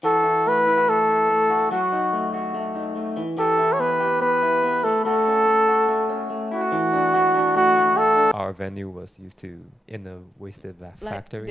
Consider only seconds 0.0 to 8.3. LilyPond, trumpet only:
\new Staff \with { instrumentName = "Trumpet" } { \time 4/4 \key e \dorian \tempo 4 = 144 a'4 b'4 a'2 | fis'4. r2 r8 | \tuplet 3/2 { a'4~ a'16 cis''16 } b'4 b'4. a'8 | a'2. r8 fis'8~ |
fis'2 fis'4 a'4 | }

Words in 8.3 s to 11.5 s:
Our venue was used to in a wasted va- like factory.